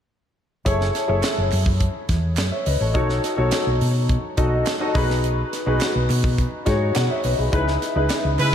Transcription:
0.65 fingered electric bass F#1, grand piano E4 G#4 A4 C#5, kick, closed hi-hat
0.81 snare
0.95 snare, closed hi-hat
1.08 fingered electric bass F#1, grand piano E4 G#4 A4 C#5
1.23 snare, clap, closed hi-hat
1.38 fingered electric bass F#1
1.52 fingered electric bass F#2, clap, open hi-hat
1.66 kick
1.80 kick, closed hi-hat
2.09 fingered electric bass E2, kick, snare, closed hi-hat
2.37 fingered electric bass F#2, snare, clap, closed hi-hat
2.52 grand piano C#5 E5
2.66 fingered electric bass C#2, grand piano B4 D#5, open hi-hat
2.80 fingered electric bass A1, grand piano A4 C#5
2.94 fingered electric bass B1, grand piano D#4 F#4 A4 C#5, kick, closed hi-hat
3.09 snare
3.24 snare, closed hi-hat
3.37 fingered electric bass B1, grand piano D#4 F#4 A4 C#5
3.51 snare, clap, closed hi-hat
3.67 fingered electric bass B1
3.81 fingered electric bass B2, open hi-hat
4.09 kick, closed hi-hat
4.37 fingered electric bass B1, grand piano D#4 F#4 A4 D#5, kick, closed hi-hat
4.66 snare, clap, closed hi-hat
4.80 grand piano D#4 F#4 A4 D#5
4.94 fingered electric bass B1, grand piano D#4 F#4 G#4 B4, kick, open hi-hat
5.10 snare
5.24 closed hi-hat
5.53 snare, closed hi-hat
5.66 fingered electric bass B1, grand piano D#4 F#4 G#4 B4
5.81 snare, clap, closed hi-hat
5.96 fingered electric bass B1
6.10 fingered electric bass B2, clap, open hi-hat
6.24 kick
6.38 kick, closed hi-hat
6.66 fingered electric bass G#2, grand piano D#4 F#4 G#4 C#5, kick, snare, closed hi-hat
6.95 fingered electric bass B2, grand piano D#5 F#5, snare, clap, closed hi-hat
7.10 grand piano C#5 E5
7.24 fingered electric bass B1, grand piano B4 D#5, open hi-hat
7.38 fingered electric bass B1, grand piano G#4 B4
7.52 fingered electric bass C#2, horn section G#3 E4 B4, grand piano D#4 E4 G#4 B4, kick, closed hi-hat
7.68 snare
7.82 snare, closed hi-hat
7.95 fingered electric bass C#2, grand piano D#4 E4 G#4 B4
8.09 snare, clap, closed hi-hat
8.25 fingered electric bass C#2
8.38 fingered electric bass C#3, horn section G#3 E4 B4, clap, open hi-hat

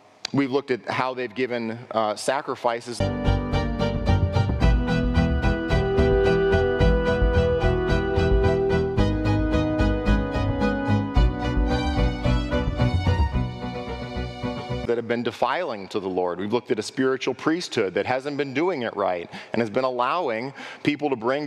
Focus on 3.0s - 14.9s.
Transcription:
Already playing: trombone section D3 G3, french horn section B3, woodwind section D4 G4 A#4 D5
3.25 double bass section G1, cello section G2, viola section A#4, violin section D5 G5, taiko
3.52 double bass section G1, cello section G2, french horn section A#3, viola section A#4, violin section D5 G5, taiko
3.79 double bass section G1, cello section G2, viola section A#4, violin section D5 G5
3.95 taiko
4.06 double bass section G1, cello section G2, viola section A#4, violin section D5 G5, taiko low-mid
4.22 taiko low-mid
4.34 double bass section G1, cello section G2, viola section A#4, violin section D5 G5, taiko mid
4.49 taiko low
4.60 double bass section E1, cello section E2, trombone section E3 B3, french horn section B3, woodwind section B3 E4 G4 B4, viola section B4, violin section E5 G5, taiko
4.88 double bass section E1, cello section E2, viola section B4, violin section E5 G5
5.03 taiko
5.15 double bass section E1, cello section E2, viola section B4, violin section E5 G5, taiko low
5.30 taiko low
5.43 double bass section E1, cello section E2, french horn section E4, viola section B4, violin section E5 G5, taiko
5.69 double bass section E1, cello section E2, french horn section G4, viola section B4, violin section E5 G5, taiko
5.97 double bass section E1, cello section E2, viola section B4, violin section E5 G5, taiko low
6.11 taiko
6.25 double bass section E1, cello section E2, viola section B4, violin section E5 G5
6.52 double bass section E1, cello section E2, viola section B4, violin section E5 G5
6.79 double bass section E1, cello section E2, french horn section B4, viola section B4, violin section E5 G5, taiko
7.06 double bass section E1, cello section E2, viola section B4, violin section E5 G5
7.21 taiko
7.34 double bass section E1, cello section E2, viola section B4, violin section E5 G5, taiko low
7.49 taiko low
7.60 double bass section E1, cello section E2, french horn section F#4, viola section B4, violin section E5 G5, taiko
7.88 cello section E2, french horn section G4, viola section B4, violin section E5 G5, taiko
7.92 double bass section E1
8.15 double bass section E1, cello section E2, viola section B4, violin section E5 G5, taiko low
8.31 taiko
8.43 double bass section E1, cello section E2, viola section B4, violin section G5
8.47 violin section E5
8.69 double bass section E1, cello section E2, viola section B4, violin section E5 G5
8.97 double bass section G#1, cello section G#2, trombone section D#3 B3, woodwind section B3 D#4 G#4 B4, french horn section D#4, viola section B4, violin section D#5 G#5, taiko
9.25 double bass section G#1, cello section G#2, viola section B4, violin section D#5 G#5
9.39 taiko
9.52 double bass section G#1, cello section G#2, viola section B4, violin section D#5 G#5, taiko low
9.67 taiko low
9.78 double bass section G#1, cello section G#2, viola section B4, violin section D#5 G#5, taiko
10.06 double bass section G#1, cello section G#2, french horn section C#4, viola section B4, violin section D#5 G#5, taiko
10.33 double bass section G#1, cello section G#2, viola section B4, violin section D#5 G#5, taiko low
10.49 taiko
10.60 double bass section G#1, cello section G#2, viola section B4, violin section D#5 G#5
10.86 cello section G#2, viola section B4, violin section D#5 G#5
10.90 double bass section G#1
11.14 double bass section B1, cello section B2, trombone section F#3 D4, french horn section B3, woodwind section D4 F#4, viola section B4, violin section D5 F#5, taiko
11.40 double bass section B1, cello section B2, viola section B4, violin section D5 F#5
11.57 taiko
11.67 double bass section B1, cello section B2, viola section B4, violin section D5 G5, taiko low
11.84 taiko low
11.96 double bass section B1, cello section B2, viola section B4, violin section D5 F#5, taiko
12.24 double bass section B1, cello section B2, viola section B4, violin section D5 E5, taiko
12.51 double bass section B1, cello section B2, viola section B4, violin section D5, taiko low
12.66 taiko
12.78 double bass section B1, cello section B2, viola section B4, violin section D5 F#5, taiko mid
12.94 taiko low-mid
13.06 double bass section B1, cello section B2, viola section B4, violin section D5 A#5, taiko low-mid
13.20 taiko low
13.32 double bass section B1, cello section B2, timpani B2, trombone section B2 B3, french horn section D4 F#4, viola section B4, violin section D5 F#5, taiko
13.61 double bass section B1, cello section B2, viola section B4
13.74 cello section B2, viola section B4
13.87 double bass section B1, cello section B2, viola section A#4
14.01 cello section B2, viola section B4
14.15 double bass section B1, cello section B2, viola section B4
14.43 double bass section B1, cello section B2, viola section B4
14.56 cello section B2, viola section A#4
14.70 double bass section B1, cello section B2, viola section B4

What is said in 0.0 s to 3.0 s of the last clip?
We've looked at how they've given uh, sacrifices